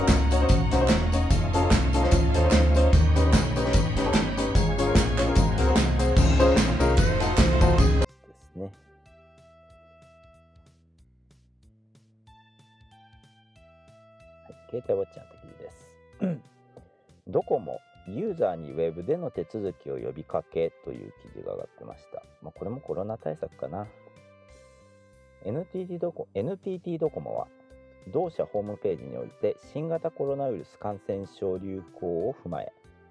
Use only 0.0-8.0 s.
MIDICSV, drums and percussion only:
0, 0, Header, 1, 2, 480
1, 0, Start_track
1, 0, Key_signature, -5, "major"
1, 0, Tempo, 405132
1, 1545, Time_signature, 4, 2, 24, 8
1, 9533, End_track
2, 0, Start_track
2, 0, Title_t, "Drums"
2, 97, Note_on_c, 9, 38, 94
2, 99, Note_on_c, 9, 39, 92
2, 99, Note_on_c, 9, 54, 86
2, 102, Note_on_c, 9, 36, 75
2, 109, Note_on_c, 9, 42, 79
2, 215, Note_off_c, 9, 38, 0
2, 217, Note_off_c, 9, 39, 0
2, 217, Note_off_c, 9, 54, 0
2, 220, Note_off_c, 9, 36, 0
2, 228, Note_off_c, 9, 42, 0
2, 364, Note_on_c, 9, 54, 52
2, 378, Note_on_c, 9, 42, 68
2, 482, Note_off_c, 9, 54, 0
2, 497, Note_off_c, 9, 42, 0
2, 577, Note_on_c, 9, 54, 71
2, 580, Note_on_c, 9, 42, 88
2, 590, Note_on_c, 9, 36, 111
2, 695, Note_off_c, 9, 54, 0
2, 699, Note_off_c, 9, 42, 0
2, 708, Note_off_c, 9, 36, 0
2, 847, Note_on_c, 9, 38, 34
2, 847, Note_on_c, 9, 42, 69
2, 859, Note_on_c, 9, 54, 49
2, 965, Note_off_c, 9, 42, 0
2, 966, Note_off_c, 9, 38, 0
2, 977, Note_off_c, 9, 54, 0
2, 1046, Note_on_c, 9, 39, 73
2, 1046, Note_on_c, 9, 54, 66
2, 1057, Note_on_c, 9, 38, 114
2, 1059, Note_on_c, 9, 42, 84
2, 1164, Note_off_c, 9, 39, 0
2, 1164, Note_off_c, 9, 54, 0
2, 1176, Note_off_c, 9, 38, 0
2, 1177, Note_off_c, 9, 42, 0
2, 1329, Note_on_c, 9, 54, 51
2, 1345, Note_on_c, 9, 42, 71
2, 1447, Note_off_c, 9, 54, 0
2, 1463, Note_off_c, 9, 42, 0
2, 1545, Note_on_c, 9, 54, 86
2, 1547, Note_on_c, 9, 36, 94
2, 1551, Note_on_c, 9, 42, 70
2, 1663, Note_off_c, 9, 54, 0
2, 1666, Note_off_c, 9, 36, 0
2, 1670, Note_off_c, 9, 42, 0
2, 1817, Note_on_c, 9, 54, 54
2, 1828, Note_on_c, 9, 42, 59
2, 1936, Note_off_c, 9, 54, 0
2, 1947, Note_off_c, 9, 42, 0
2, 2022, Note_on_c, 9, 38, 89
2, 2027, Note_on_c, 9, 36, 80
2, 2030, Note_on_c, 9, 39, 90
2, 2030, Note_on_c, 9, 54, 89
2, 2035, Note_on_c, 9, 42, 75
2, 2141, Note_off_c, 9, 38, 0
2, 2145, Note_off_c, 9, 36, 0
2, 2149, Note_off_c, 9, 39, 0
2, 2149, Note_off_c, 9, 54, 0
2, 2154, Note_off_c, 9, 42, 0
2, 2287, Note_on_c, 9, 54, 52
2, 2302, Note_on_c, 9, 42, 61
2, 2405, Note_off_c, 9, 54, 0
2, 2412, Note_on_c, 9, 38, 31
2, 2421, Note_off_c, 9, 42, 0
2, 2503, Note_on_c, 9, 54, 85
2, 2509, Note_on_c, 9, 42, 85
2, 2516, Note_on_c, 9, 36, 100
2, 2530, Note_off_c, 9, 38, 0
2, 2621, Note_off_c, 9, 54, 0
2, 2627, Note_off_c, 9, 42, 0
2, 2635, Note_off_c, 9, 36, 0
2, 2777, Note_on_c, 9, 42, 72
2, 2783, Note_on_c, 9, 54, 52
2, 2896, Note_off_c, 9, 42, 0
2, 2902, Note_off_c, 9, 54, 0
2, 2973, Note_on_c, 9, 39, 73
2, 2973, Note_on_c, 9, 54, 76
2, 2985, Note_on_c, 9, 38, 105
2, 2986, Note_on_c, 9, 42, 92
2, 3092, Note_off_c, 9, 39, 0
2, 3092, Note_off_c, 9, 54, 0
2, 3103, Note_off_c, 9, 38, 0
2, 3105, Note_off_c, 9, 42, 0
2, 3252, Note_on_c, 9, 54, 52
2, 3277, Note_on_c, 9, 42, 73
2, 3370, Note_off_c, 9, 54, 0
2, 3395, Note_off_c, 9, 42, 0
2, 3472, Note_on_c, 9, 36, 102
2, 3472, Note_on_c, 9, 54, 78
2, 3475, Note_on_c, 9, 42, 69
2, 3591, Note_off_c, 9, 36, 0
2, 3591, Note_off_c, 9, 54, 0
2, 3594, Note_off_c, 9, 42, 0
2, 3742, Note_on_c, 9, 54, 54
2, 3750, Note_on_c, 9, 42, 63
2, 3860, Note_off_c, 9, 54, 0
2, 3868, Note_off_c, 9, 42, 0
2, 3944, Note_on_c, 9, 38, 96
2, 3948, Note_on_c, 9, 39, 90
2, 3948, Note_on_c, 9, 54, 91
2, 3949, Note_on_c, 9, 36, 76
2, 3957, Note_on_c, 9, 42, 83
2, 4062, Note_off_c, 9, 38, 0
2, 4066, Note_off_c, 9, 39, 0
2, 4066, Note_off_c, 9, 54, 0
2, 4067, Note_off_c, 9, 36, 0
2, 4075, Note_off_c, 9, 42, 0
2, 4216, Note_on_c, 9, 54, 50
2, 4230, Note_on_c, 9, 42, 56
2, 4329, Note_on_c, 9, 38, 31
2, 4335, Note_off_c, 9, 54, 0
2, 4348, Note_off_c, 9, 42, 0
2, 4420, Note_on_c, 9, 54, 88
2, 4423, Note_on_c, 9, 42, 84
2, 4434, Note_on_c, 9, 36, 105
2, 4447, Note_off_c, 9, 38, 0
2, 4539, Note_off_c, 9, 54, 0
2, 4542, Note_off_c, 9, 42, 0
2, 4553, Note_off_c, 9, 36, 0
2, 4699, Note_on_c, 9, 38, 33
2, 4699, Note_on_c, 9, 42, 65
2, 4711, Note_on_c, 9, 54, 46
2, 4817, Note_off_c, 9, 42, 0
2, 4818, Note_off_c, 9, 38, 0
2, 4829, Note_off_c, 9, 54, 0
2, 4902, Note_on_c, 9, 38, 95
2, 4903, Note_on_c, 9, 42, 80
2, 4905, Note_on_c, 9, 39, 65
2, 4905, Note_on_c, 9, 54, 67
2, 5020, Note_off_c, 9, 38, 0
2, 5022, Note_off_c, 9, 42, 0
2, 5024, Note_off_c, 9, 39, 0
2, 5024, Note_off_c, 9, 54, 0
2, 5183, Note_on_c, 9, 54, 56
2, 5196, Note_on_c, 9, 42, 70
2, 5302, Note_off_c, 9, 54, 0
2, 5314, Note_off_c, 9, 42, 0
2, 5393, Note_on_c, 9, 36, 90
2, 5395, Note_on_c, 9, 42, 72
2, 5401, Note_on_c, 9, 54, 72
2, 5511, Note_off_c, 9, 36, 0
2, 5514, Note_off_c, 9, 42, 0
2, 5520, Note_off_c, 9, 54, 0
2, 5668, Note_on_c, 9, 54, 52
2, 5674, Note_on_c, 9, 42, 62
2, 5786, Note_off_c, 9, 54, 0
2, 5793, Note_off_c, 9, 42, 0
2, 5865, Note_on_c, 9, 38, 86
2, 5870, Note_on_c, 9, 36, 84
2, 5878, Note_on_c, 9, 39, 93
2, 5878, Note_on_c, 9, 42, 79
2, 5878, Note_on_c, 9, 54, 89
2, 5983, Note_off_c, 9, 38, 0
2, 5989, Note_off_c, 9, 36, 0
2, 5996, Note_off_c, 9, 42, 0
2, 5997, Note_off_c, 9, 39, 0
2, 5997, Note_off_c, 9, 54, 0
2, 6140, Note_on_c, 9, 39, 70
2, 6140, Note_on_c, 9, 54, 50
2, 6152, Note_on_c, 9, 42, 65
2, 6259, Note_off_c, 9, 39, 0
2, 6259, Note_off_c, 9, 54, 0
2, 6270, Note_off_c, 9, 42, 0
2, 6344, Note_on_c, 9, 42, 83
2, 6357, Note_on_c, 9, 36, 102
2, 6358, Note_on_c, 9, 54, 88
2, 6463, Note_off_c, 9, 42, 0
2, 6475, Note_off_c, 9, 36, 0
2, 6477, Note_off_c, 9, 54, 0
2, 6609, Note_on_c, 9, 42, 65
2, 6639, Note_on_c, 9, 54, 48
2, 6727, Note_off_c, 9, 42, 0
2, 6757, Note_off_c, 9, 54, 0
2, 6820, Note_on_c, 9, 38, 112
2, 6822, Note_on_c, 9, 42, 87
2, 6833, Note_on_c, 9, 39, 72
2, 6833, Note_on_c, 9, 54, 80
2, 6939, Note_off_c, 9, 38, 0
2, 6940, Note_off_c, 9, 42, 0
2, 6951, Note_off_c, 9, 39, 0
2, 6951, Note_off_c, 9, 54, 0
2, 7102, Note_on_c, 9, 54, 55
2, 7103, Note_on_c, 9, 42, 65
2, 7221, Note_off_c, 9, 42, 0
2, 7221, Note_off_c, 9, 54, 0
2, 7304, Note_on_c, 9, 49, 102
2, 7306, Note_on_c, 9, 36, 118
2, 7318, Note_on_c, 9, 54, 87
2, 7423, Note_off_c, 9, 49, 0
2, 7424, Note_off_c, 9, 36, 0
2, 7436, Note_off_c, 9, 54, 0
2, 7585, Note_on_c, 9, 51, 52
2, 7586, Note_on_c, 9, 54, 57
2, 7703, Note_off_c, 9, 51, 0
2, 7704, Note_off_c, 9, 54, 0
2, 7777, Note_on_c, 9, 38, 110
2, 7790, Note_on_c, 9, 51, 69
2, 7795, Note_on_c, 9, 39, 105
2, 7795, Note_on_c, 9, 54, 100
2, 7896, Note_off_c, 9, 38, 0
2, 7909, Note_off_c, 9, 51, 0
2, 7913, Note_off_c, 9, 39, 0
2, 7913, Note_off_c, 9, 54, 0
2, 8058, Note_on_c, 9, 54, 58
2, 8064, Note_on_c, 9, 51, 53
2, 8177, Note_off_c, 9, 54, 0
2, 8183, Note_off_c, 9, 51, 0
2, 8257, Note_on_c, 9, 51, 71
2, 8269, Note_on_c, 9, 36, 113
2, 8274, Note_on_c, 9, 54, 87
2, 8375, Note_off_c, 9, 51, 0
2, 8388, Note_off_c, 9, 36, 0
2, 8392, Note_off_c, 9, 54, 0
2, 8533, Note_on_c, 9, 51, 61
2, 8534, Note_on_c, 9, 38, 31
2, 8558, Note_on_c, 9, 54, 60
2, 8652, Note_off_c, 9, 38, 0
2, 8652, Note_off_c, 9, 51, 0
2, 8677, Note_off_c, 9, 54, 0
2, 8741, Note_on_c, 9, 39, 87
2, 8741, Note_on_c, 9, 54, 78
2, 8745, Note_on_c, 9, 38, 116
2, 8747, Note_on_c, 9, 36, 91
2, 8747, Note_on_c, 9, 51, 82
2, 8859, Note_off_c, 9, 39, 0
2, 8859, Note_off_c, 9, 54, 0
2, 8864, Note_off_c, 9, 38, 0
2, 8865, Note_off_c, 9, 36, 0
2, 8865, Note_off_c, 9, 51, 0
2, 9016, Note_on_c, 9, 54, 57
2, 9018, Note_on_c, 9, 36, 109
2, 9019, Note_on_c, 9, 51, 60
2, 9134, Note_off_c, 9, 54, 0
2, 9136, Note_off_c, 9, 36, 0
2, 9138, Note_off_c, 9, 51, 0
2, 9221, Note_on_c, 9, 51, 62
2, 9223, Note_on_c, 9, 36, 99
2, 9234, Note_on_c, 9, 54, 82
2, 9339, Note_off_c, 9, 51, 0
2, 9341, Note_off_c, 9, 36, 0
2, 9353, Note_off_c, 9, 54, 0
2, 9533, End_track
0, 0, End_of_file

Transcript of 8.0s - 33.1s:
事ですね。はい、携帯ウォッチの記事です。ドコモユーザーにウェブでの手続きを呼びかけという記事が上がってました。まあ、これもコロナ対策かな。NTT ドコ NTT ドコモは 同社ホームページにおいて新型コロナウイルス感染症流行を踏まえ